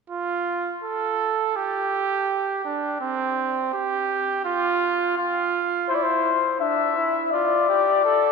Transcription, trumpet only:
0.10 0.79 F4 medium
0.84 1.58 A4 medium
1.56 2.64 G4 medium
2.65 3.00 D4 medium
3.01 3.71 C4 medium
3.74 4.44 G4 medium
4.45 5.15 F4 medium
5.18 5.92 F4 medium
5.90 6.36 E4 medium
6.61 6.98 D4 medium
6.96 7.33 E4 medium
7.33 7.68 F4 medium
7.69 8.04 G4 medium
8.05 8.31 A4 medium

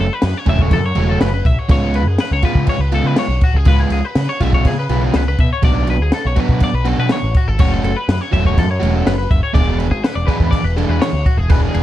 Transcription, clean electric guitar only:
0.00 0.13 A4 medium
0.13 0.38 B4 medium
0.38 0.49 C#5 medium
0.49 0.62 E5 medium
0.62 0.73 C#5 medium
0.73 0.85 A4 medium
0.86 1.10 C#5 medium
1.10 1.21 A4 medium
1.21 1.33 B4 medium
1.34 1.46 B4 medium
1.46 1.59 E5 medium
1.59 1.70 C#5 medium
1.71 1.96 C#5 loud
1.96 2.07 B4 medium
2.07 2.20 G#4 medium
2.20 2.32 B4 medium
2.33 2.44 C#5 medium
2.45 2.69 B4 medium
2.69 2.81 C#5 medium
2.81 2.93 B4 medium
2.94 3.06 A4 medium
3.06 3.18 B4 medium
3.19 3.43 C#5 medium
3.44 3.57 F#4 medium
3.57 3.68 G#4 medium
3.68 3.80 B4 loud
3.80 3.91 G#4 medium
3.92 4.05 G#4 medium
4.05 4.29 B4 medium
4.29 4.42 C#5 medium
4.42 4.54 E5 medium
4.54 4.66 C#5 medium
4.67 4.79 G#4 medium
4.79 5.04 B4 medium
5.04 5.16 G#4 medium
5.16 5.27 B4 medium
5.28 5.40 B4 medium
5.40 5.52 E5 medium
5.53 5.64 C#5 medium
5.64 5.89 D5 loud
5.90 6.01 B4 medium
6.02 6.13 G#4 medium
6.14 6.26 A4 medium
6.27 6.40 C#5 medium
6.40 6.63 B4 medium
6.64 6.75 D5 medium
6.75 6.88 B4 medium
6.88 6.99 A4 medium
7.00 7.11 B4 medium
7.12 7.36 C#5 medium
7.37 7.48 F#4 medium
7.48 7.60 A4 medium
7.60 7.72 C#5 loud
7.72 7.83 A4 medium
7.84 7.97 A4 medium
7.96 8.21 B4 medium
8.21 8.32 C#5 medium
8.33 8.45 E5 medium
8.47 8.58 C#5 medium
8.59 8.70 A4 medium
8.71 8.95 C#5 medium
8.95 9.07 A4 medium
9.07 9.17 B4 medium
9.18 9.31 B4 medium
9.31 9.43 E5 medium
9.43 9.54 C#5 medium
9.54 9.78 D5 loud
9.78 9.91 B4 medium
9.91 10.04 G#4 medium
10.04 10.16 B4 medium
10.16 10.28 D5 medium
10.27 10.52 B4 medium
10.51 10.64 D5 medium
10.64 10.77 B4 medium
10.77 10.89 A4 medium
10.89 11.01 B4 medium
11.02 11.26 C#5 medium
11.26 11.38 F#4 medium
11.38 11.50 G#4 medium
11.50 11.62 B4 loud
11.62 11.73 G#4 medium
11.74 11.83 G#4 medium

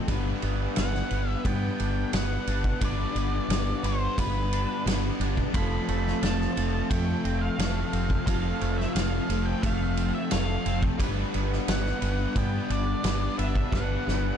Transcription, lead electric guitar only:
0.78 1.31 F#5 medium
1.31 1.47 E5 medium
1.47 2.15 G5 loud
2.16 2.85 F#5 medium
2.85 3.89 D5 loud
3.86 4.20 C5 medium
4.20 4.84 B4 medium
5.55 6.26 B5 loud
6.23 6.90 A5 medium
6.90 7.44 G5 medium
7.41 8.25 F5 medium
8.27 8.77 F5 medium
8.78 8.94 E5 medium
8.95 9.48 F5 medium
9.46 9.64 G5 medium
9.62 10.14 F5 medium
10.15 10.31 E5 medium
10.31 10.83 F5 medium
11.70 12.38 F#5 medium
12.38 12.72 G5 loud
12.72 13.38 D5 loud
13.39 13.74 E5 medium
13.74 14.37 F#5 medium

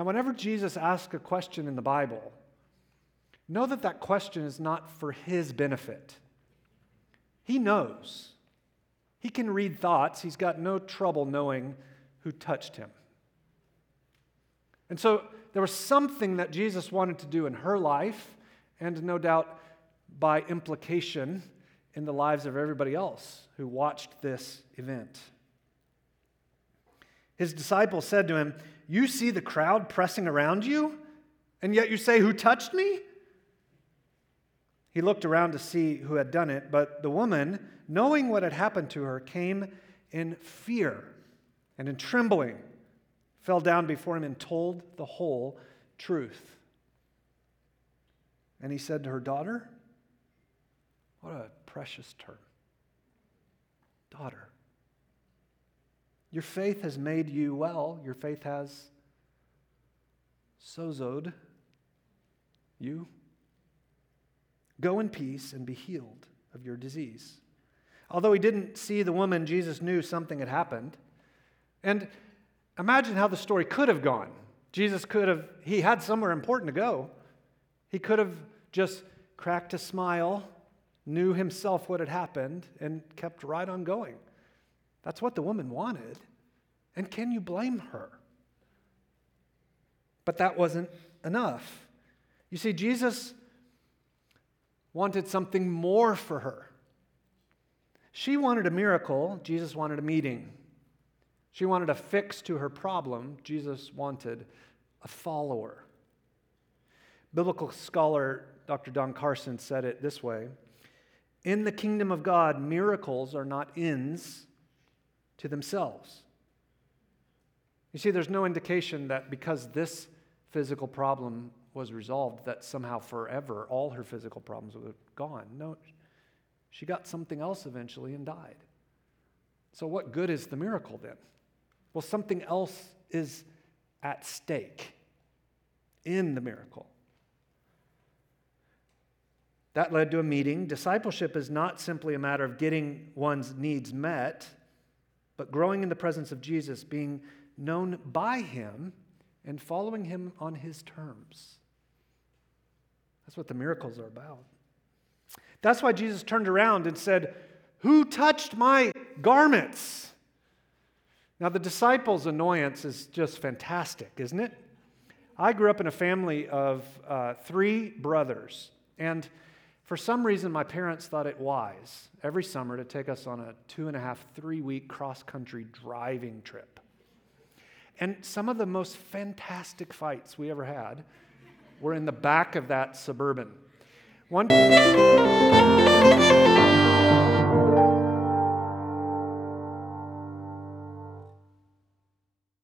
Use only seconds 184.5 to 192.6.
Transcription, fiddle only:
184.50 184.70 E5 loud
184.71 184.79 E5 loud
184.77 184.95 D5 loud
184.96 185.19 C5 loud
185.18 185.26 A#4 medium
185.24 185.50 A4 loud
185.51 185.61 A4 loud
185.59 185.80 A#4 loud
185.78 185.88 A4 medium
185.86 186.03 D5 loud
186.03 186.13 C5 medium
186.12 186.18 E5 medium
186.19 186.32 D5 loud
186.30 186.47 C5 loud
186.46 186.58 A4 medium
186.57 187.36 G4 medium

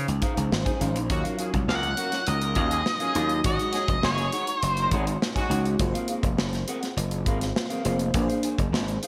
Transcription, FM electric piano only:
0.00 0.81 F3 medium
0.00 0.81 C#4 medium
0.00 0.82 D#4 medium
0.00 0.82 C5 medium
0.81 1.01 F3 medium
0.81 1.01 C#4 medium
0.81 1.01 D#4 medium
0.81 1.01 C5 medium
1.10 1.88 F#3 medium
1.10 1.88 D#4 medium
1.10 1.88 F4 medium
1.10 1.89 C#5 medium
3.15 3.34 F#3 medium
3.15 3.35 D#4 medium
3.15 3.35 F4 medium
3.15 3.35 C#5 medium
3.43 4.22 G#3 medium
3.43 4.22 D#4 medium
3.43 4.22 F#4 medium
3.43 4.23 C#5 medium
5.50 5.69 G#3 medium
5.50 5.69 D#4 medium
5.50 5.70 F#4 medium
5.50 5.70 C#5 medium
5.80 6.57 A#3 medium
5.80 6.58 F4 medium
5.80 6.58 G#4 medium
5.80 6.58 C5 medium
7.84 8.04 A#3 medium
7.84 8.05 F4 medium
7.84 8.05 G#4 medium
7.84 8.05 C5 medium
8.14 8.92 A#3 medium
8.14 8.93 D4 medium
8.14 8.93 G#4 medium
8.14 8.22 B4 medium
8.22 8.96 C5 medium

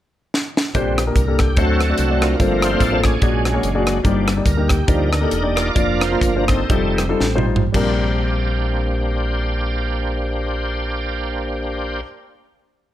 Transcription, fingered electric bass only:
0.75 1.10 A#1 medium
1.16 1.57 C2 medium
1.57 1.92 D2 medium
1.99 2.34 C2 medium
2.40 2.75 G1 medium
2.80 3.16 A1 medium
3.22 3.57 A#1 medium
3.63 3.98 F#1 medium
4.04 4.40 G1 medium
4.46 4.82 D2 medium
4.88 5.25 D2 medium
5.31 5.69 E1 medium
5.76 6.15 F1 medium
6.22 6.63 G1 medium
6.70 7.13 F1 medium
7.21 7.66 A1 medium
7.75 12.01 A#1 medium

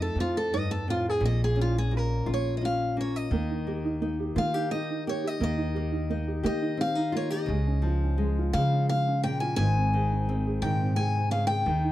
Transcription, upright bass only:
0.00 0.12 F2 loud
0.15 1.17 F2 medium
1.21 2.22 A#1 loud
2.27 3.27 A#1 medium
3.31 4.31 D#2 medium
4.36 5.36 D#3 loud
5.40 6.41 D#2 loud
6.44 7.45 D#3 loud
7.48 8.49 C#2 medium
8.54 9.54 C#3 loud
9.57 10.58 G#1 loud
10.62 11.62 G#2 loud
11.66 11.91 D#2 medium

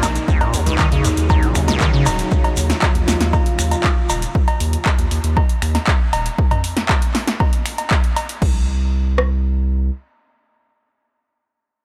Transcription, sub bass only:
0.03 0.19 A#1 medium
0.54 0.69 D#2 loud
0.92 1.00 D#2 medium
1.04 1.12 D#2 loud
1.17 1.33 D#2 loud
1.55 1.71 D#2 medium
2.06 2.22 D#1 medium
2.57 2.73 D#2 loud
2.95 3.03 D#2 medium
3.08 3.16 D#2 loud
3.21 3.36 D#2 loud
3.59 3.75 D#2 loud
4.10 4.25 D#1 medium
4.60 4.76 D#2 loud
4.99 5.06 D#2 medium
5.11 5.19 D#2 loud
5.24 5.40 D#2 medium
5.62 5.78 D#2 loud
6.13 6.29 D#1 medium
8.42 9.90 C2 loud

